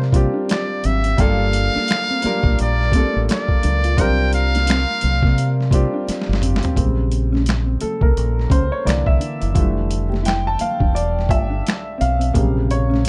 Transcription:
Already playing: C3 G3 C4 D4 F4 A#4
0.02 snare
0.12 G3 C4 D4 F4 G4, kick, closed hi-hat, high conga
0.34 D4
0.48 D5, finger snap, muted clean electric guitar stroke, snare, closed hi-hat
0.83 G#1 C4 E5, closed hi-hat, low conga
1.04 C4, closed hi-hat
1.17 G1 G3 A#3 D4 F4 G4 A4 F5, kick, closed hi-hat, low conga
1.53 muted clean electric guitar stroke, closed hi-hat, muted conga
1.75 D4, muted fingered electric bass stroke, snare, high conga
1.88 finger snap, snare, closed hi-hat
2.09 C4, high conga
2.22 G3 A#3 D4 F4, muted fingered electric bass stroke, muted clean electric guitar stroke, closed hi-hat, muted conga, high conga, low conga
2.26 A#4
2.43 A#1 A#3, kick
2.59 A#1 D5, closed hi-hat
2.81 snare
2.92 G3 A3 C4 D4 F4, kick, closed hi-hat, high conga
2.96 A#3 A4
3.16 A1
3.29 D5, finger snap, muted clean electric guitar stroke, snare, closed hi-hat, muted conga
3.48 kick
3.63 C#2 D4, closed hi-hat, low conga
3.84 F4, closed hi-hat
3.97 C2 G3 C4 D4 F4 A#4 G5, kick, closed hi-hat, muted conga, low conga
4.33 F5, muted clean electric guitar stroke, closed hi-hat
4.55 D4, snare, closed hi-hat, high conga
4.67 C4, finger snap, snare, closed hi-hat, muted conga
4.88 high conga
5.01 C2, muted clean electric guitar stroke, closed hi-hat, muted conga, high conga, low conga
5.23 C3 A#3, kick, snare
5.36 muted clean electric guitar stroke, closed hi-hat, muted conga
5.60 snare
5.71 G3 C4 D4 F4 G4, kick, closed hi-hat, high conga
5.94 D4
6.07 muted fingered electric bass stroke, muted clean electric guitar stroke, snare, closed hi-hat, muted conga
6.22 snare
6.29 G1
6.33 snare
6.42 C4, closed hi-hat, mid tom, muted conga, low conga
6.56 snare
6.63 C4, closed hi-hat, floor tom
6.76 A#1 C#3 G3 A#3 C4, kick, closed hi-hat, low conga
7.12 muted clean electric guitar stroke, closed hi-hat, muted conga
7.33 C#4, snare, high conga
7.46 finger snap, snare, closed hi-hat
7.67 C4
7.81 A4, muted clean electric guitar stroke, muted fingered electric bass stroke, closed hi-hat, muted conga, high conga, low conga
8.01 C2 A#3 A#4, kick
8.17 A#1, closed hi-hat
8.39 snare
8.50 C#2 C#4 C5, kick, closed hi-hat, muted conga, high conga
8.72 C#5
8.85 C2 D3 E3 A#3 D5, muted clean electric guitar stroke, closed hi-hat, muted conga
8.89 finger snap, snare
9.06 C2 E5, kick
9.20 D4, closed hi-hat
9.41 F#1 E4, closed hi-hat
9.54 F1 D3 E3 G3 A3 F4, kick, closed hi-hat, low conga
9.90 muted clean electric guitar stroke, closed hi-hat
10.10 G4, high conga
10.14 snare
10.23 E4 G5, closed hi-hat
10.28 finger snap, snare
10.47 A5
10.59 F5, muted clean electric guitar stroke, muted fingered electric bass stroke, closed hi-hat, muted conga, high conga, low conga
10.80 E1 D4, kick
10.94 D5, muted clean electric guitar stroke, closed hi-hat, muted conga
11.19 snare
11.29 G1 F4 E5, kick, closed hi-hat, muted conga, high conga
11.50 D4
11.64 muted clean electric guitar stroke, closed hi-hat
11.68 finger snap, snare
11.98 B1 C4 F5, closed hi-hat
12.19 C4, closed hi-hat
12.34 A#1 C3 C#3 G3 A#3, kick, closed hi-hat, low conga
12.70 C#5, muted clean electric guitar stroke, closed hi-hat
12.90 C#4, snare, high conga
13.05 closed hi-hat

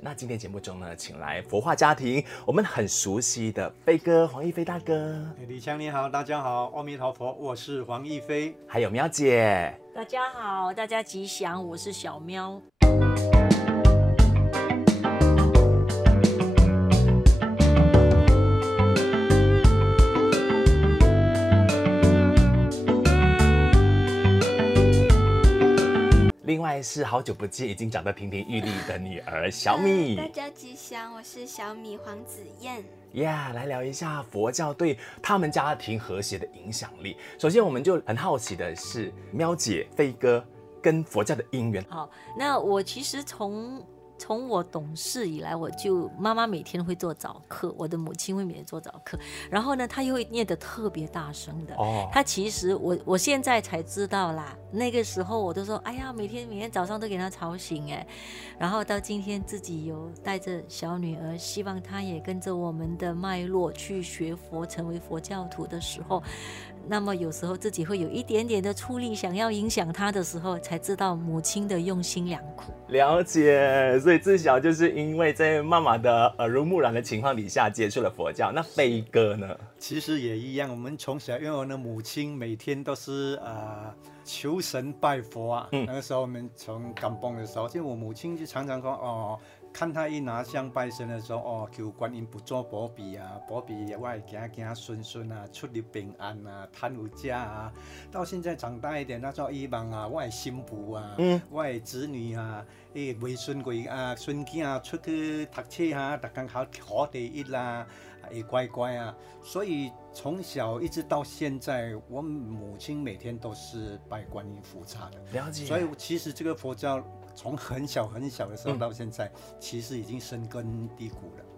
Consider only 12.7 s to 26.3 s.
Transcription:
12.82 G1 G2 C4 D#4 G4 C5 D#5, kick, closed hi-hat
13.00 B3 G4 B4
13.17 muted clean electric guitar stroke, closed hi-hat
13.33 G2 D#3 A3 B3 C4 A4, kick
13.51 muted clean electric guitar stroke, snare, closed hi-hat
13.68 A3
13.85 G1 G3, kick, closed hi-hat
14.19 G1 A3, kick, closed hi-hat
14.36 muted clean electric guitar stroke
14.53 D#3 G3 C4 G4, closed hi-hat
14.70 B3
14.87 snare, closed hi-hat
15.04 D#3 G3 A3 C4 G4
15.20 D2 D#4 G4 C5 D#5, muted clean electric guitar stroke, closed hi-hat
15.38 G3, closed hi-hat
15.55 G1 G2 B3 F#4 A4 B4 D5, kick, closed hi-hat
15.89 muted clean electric guitar stroke, closed hi-hat
16.06 G2 A3, kick
16.23 muted clean electric guitar stroke, snare, closed hi-hat
16.40 F#3, closed hi-hat
16.57 F#2 E3, kick, closed hi-hat
16.91 B1 F#3, closed hi-hat
17.08 muted clean electric guitar stroke
17.26 kick, closed hi-hat
17.42 A3
17.59 D2 D4, muted clean electric guitar stroke, snare
17.76 F#3, high tom
17.93 D2 A3 F#4 A4 B4 D5, mid tom
18.11 floor tom
18.27 G1 G2 C4 D#4 G4 A4 C5, kick, closed hi-hat
18.62 muted clean electric guitar stroke, closed hi-hat
18.79 G2 B3
18.96 G4, muted clean electric guitar stroke, cross-stick, closed hi-hat
19.13 A3
19.30 G1 G3 C4 D#4 G4 C5, closed hi-hat
19.64 G1 A3 A4, kick, closed hi-hat
19.81 muted clean electric guitar stroke
19.99 kick, closed hi-hat
20.15 B3 C4 D#4 G4 A4
20.32 G4, cross-stick, closed hi-hat
20.50 A3
20.66 D2, muted clean electric guitar stroke, kick, closed hi-hat
20.83 G3
21.00 G1 G2 B3 D4 E4 F#4 A4, kick, closed hi-hat
21.35 muted clean electric guitar stroke, closed hi-hat
21.51 G2 A3
21.69 D4, muted clean electric guitar stroke, cross-stick, closed hi-hat
21.86 F#3
22.02 F#2 E3 B3 D4 F#4 A4, closed hi-hat
22.37 B1 F#3, kick, closed hi-hat
22.54 muted clean electric guitar stroke
22.71 closed hi-hat
22.88 A3 B3 D4 F#4 B4
23.05 D2 F#4, muted clean electric guitar stroke, cross-stick, closed hi-hat
23.22 F#3
23.39 D2 A3, closed hi-hat
23.73 G1 G2 G3 B3 D4 G4 F#5, kick, closed hi-hat
24.07 muted clean electric guitar stroke, closed hi-hat
24.24 G2 B3
24.41 B4, muted clean electric guitar stroke, cross-stick, closed hi-hat
24.59 A3
24.75 G1 G3 B3 D4 F#4 G4, closed hi-hat
24.92 closed hi-hat
25.10 G1 A3 A4, kick, closed hi-hat
25.27 muted clean electric guitar stroke
25.44 G4, kick, closed hi-hat
25.61 B3 D4 G4 F#5
25.77 cross-stick, closed hi-hat
25.95 A3
26.11 G1 G2 G3 A3 C4 E4, muted clean electric guitar stroke, kick, closed hi-hat

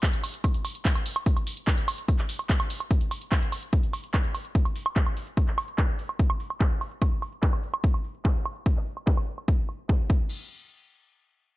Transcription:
0.03 kick, clap, closed hi-hat
0.13 closed hi-hat
0.24 open hi-hat, high woodblock
0.34 closed hi-hat
0.44 kick, closed hi-hat, high woodblock
0.54 closed hi-hat
0.65 open hi-hat, high woodblock
0.75 closed hi-hat
0.85 kick, clap, closed hi-hat
0.95 closed hi-hat, high woodblock
1.06 open hi-hat
1.16 closed hi-hat, high woodblock
1.26 kick, closed hi-hat
1.37 closed hi-hat, high woodblock
1.47 open hi-hat
1.57 closed hi-hat
1.67 kick, clap, closed hi-hat, high woodblock
1.78 closed hi-hat
1.88 open hi-hat, high woodblock
1.98 closed hi-hat
2.08 kick, closed hi-hat, high woodblock
2.19 clap, closed hi-hat
2.29 open hi-hat
2.39 closed hi-hat, high woodblock
2.50 kick, clap, closed hi-hat
2.60 closed hi-hat, high woodblock
2.70 open hi-hat
2.80 closed hi-hat, high woodblock
2.91 kick, closed hi-hat
3.01 closed hi-hat
3.11 open hi-hat, high woodblock
3.21 closed hi-hat
3.32 kick, clap, closed hi-hat, high woodblock
3.42 closed hi-hat
3.52 open hi-hat, high woodblock
3.63 closed hi-hat
3.73 kick, closed hi-hat
3.83 closed hi-hat
3.93 open hi-hat, high woodblock
4.04 closed hi-hat
4.14 kick, clap, closed hi-hat, high woodblock
4.24 closed hi-hat
4.35 open hi-hat, high woodblock
4.45 closed hi-hat
4.55 kick, closed hi-hat
4.65 closed hi-hat, high woodblock
4.76 open hi-hat
4.86 closed hi-hat, high woodblock
4.96 kick, clap, closed hi-hat
5.06 closed hi-hat, high woodblock
5.17 open hi-hat
5.27 closed hi-hat
5.37 kick, closed hi-hat, high woodblock
5.48 clap, closed hi-hat
5.58 open hi-hat, high woodblock
5.68 closed hi-hat
5.78 kick, clap, high woodblock
5.89 closed hi-hat
5.99 open hi-hat
6.09 closed hi-hat, high woodblock
6.19 kick
6.30 closed hi-hat, high woodblock
6.40 open hi-hat
6.50 closed hi-hat, high woodblock
6.61 kick, clap
6.71 closed hi-hat
6.81 open hi-hat, high woodblock
6.91 closed hi-hat
7.02 kick, high woodblock
7.22 open hi-hat, high woodblock
7.33 closed hi-hat
7.43 kick, clap
7.53 high woodblock
7.63 open hi-hat
7.74 closed hi-hat, high woodblock
7.84 kick
7.94 high woodblock
8.04 open hi-hat
8.15 closed hi-hat
8.25 kick, clap, high woodblock
8.46 open hi-hat, high woodblock
8.56 closed hi-hat
8.66 kick, high woodblock
8.76 clap
8.87 open hi-hat
8.97 closed hi-hat, high woodblock
9.07 kick, clap
9.17 high woodblock
9.28 open hi-hat
9.38 closed hi-hat, high woodblock
9.48 kick
9.69 open hi-hat, high woodblock
9.79 closed hi-hat
9.89 kick, clap, high woodblock
10.10 kick

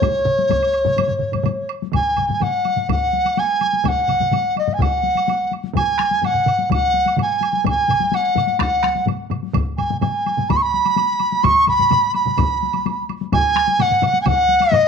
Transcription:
Already playing: C#5
0.02 taiko, taiko low-mid, taiko mid, taiko high, high woodblock
0.25 taiko low-mid, taiko mid
0.39 taiko high
0.49 taiko, taiko low-mid, taiko mid, taiko high, high woodblock
0.63 high woodblock
0.74 high woodblock
0.85 taiko low-mid, taiko mid, taiko high
0.96 taiko low-mid, taiko mid, taiko high, high woodblock
1.08 taiko low-mid, taiko mid
1.19 taiko low-mid, taiko mid
1.32 taiko low-mid, taiko mid, taiko high, high woodblock
1.44 taiko low-mid, taiko mid, taiko high, high woodblock
1.69 high woodblock
1.82 taiko high
1.92 G#5, taiko, taiko low-mid, taiko mid, taiko high, high woodblock
2.16 taiko low-mid, taiko mid, taiko high, high woodblock
2.29 taiko low-mid, taiko mid, taiko high
2.34 G#5
2.40 F#5, taiko low-mid, taiko mid, taiko high, high woodblock
2.65 taiko high, high woodblock
2.76 taiko low-mid, taiko mid, taiko high
2.89 F#5, taiko, taiko low-mid, taiko mid, taiko high, high woodblock
3.13 taiko high
3.25 taiko high, high woodblock
3.37 G#5, taiko high, high woodblock
3.61 taiko high, high woodblock
3.73 taiko high
3.84 F#5, taiko, taiko low-mid, taiko mid, taiko high, high woodblock
4.08 taiko low-mid, taiko mid, taiko high, high woodblock
4.20 taiko low-mid, taiko mid, taiko high
4.31 taiko low-mid, taiko mid, taiko high, high woodblock
4.56 D#5, taiko high, high woodblock
4.67 taiko low-mid, taiko mid, taiko high
4.73 G#5
4.79 F#5, taiko, taiko low-mid, taiko mid, taiko high, high woodblock
5.03 taiko high
5.15 taiko high, high woodblock
5.28 taiko high, high woodblock
5.51 taiko high, high woodblock
5.64 taiko high
5.74 G#5, taiko, taiko low-mid, taiko mid, taiko high, high woodblock
5.98 taiko rim, taiko high, high woodblock
6.11 taiko high
6.22 F#5, taiko low-mid, taiko mid, taiko high, high woodblock
6.34 taiko low-mid, taiko mid
6.46 taiko low-mid, taiko mid, high woodblock
6.59 taiko high
6.69 F#5, taiko, taiko low-mid, taiko mid, taiko high, high woodblock
6.94 taiko high
7.06 taiko high, high woodblock
7.16 taiko low-mid, taiko mid, taiko high, high woodblock
7.22 G#5
7.41 taiko high, high woodblock
7.53 taiko high
7.64 taiko, taiko low-mid, taiko mid, taiko high, high woodblock
7.69 G#5
7.88 taiko low-mid, taiko mid, taiko high, high woodblock
8.00 taiko high
8.12 F#5, taiko high, high woodblock
8.35 taiko low-mid, taiko mid, taiko high, high woodblock
8.47 taiko high
8.59 F#5, taiko rim, taiko, taiko high, high woodblock
8.83 taiko rim, taiko high
8.95 taiko high
9.06 taiko low-mid, taiko mid, taiko high, high woodblock
9.30 taiko low-mid, taiko mid, taiko high, high woodblock
9.43 taiko high
9.54 taiko, taiko low-mid, taiko mid, taiko high, high woodblock
9.77 G#5, taiko low-mid, taiko mid, taiko high, high woodblock
9.90 taiko low-mid, taiko mid, taiko high
10.00 G#5, taiko low-mid, taiko mid, taiko high, high woodblock
10.26 taiko high, high woodblock
10.38 taiko low-mid, taiko mid, taiko high
10.49 B5, taiko, taiko low-mid, taiko mid, taiko high, high woodblock
10.56 C#6
10.62 B5
10.74 taiko high
10.85 taiko high, high woodblock
10.96 taiko high, high woodblock
11.19 taiko high, high woodblock
11.32 taiko high
11.43 C#6, taiko, taiko low-mid, taiko mid, taiko high, high woodblock
11.67 B5, taiko low-mid, taiko mid, taiko high, high woodblock
11.79 taiko low-mid, taiko mid, taiko high
11.91 taiko low-mid, taiko mid, taiko high, high woodblock
12.14 B5, taiko high, high woodblock
12.25 taiko low-mid, taiko mid, taiko high
12.37 taiko, taiko low-mid, taiko mid, taiko high, high woodblock
12.63 taiko high
12.73 taiko high, high woodblock
12.86 taiko high, high woodblock
13.09 taiko high, high woodblock
13.21 taiko high
13.32 G#5, taiko, taiko low-mid, taiko mid, taiko high, high woodblock
13.55 taiko rim, taiko high, high woodblock
13.67 taiko high
13.79 F#5, taiko low-mid, taiko mid, taiko high, high woodblock
13.90 taiko low-mid, taiko mid
14.02 taiko low-mid, taiko mid, taiko high, high woodblock
14.13 taiko high
14.21 G#5
14.26 F#5, taiko, taiko low-mid, taiko mid, taiko high, high woodblock
14.49 taiko high
14.60 taiko high, high woodblock
14.72 D#5, taiko low-mid, taiko mid, taiko high, high woodblock

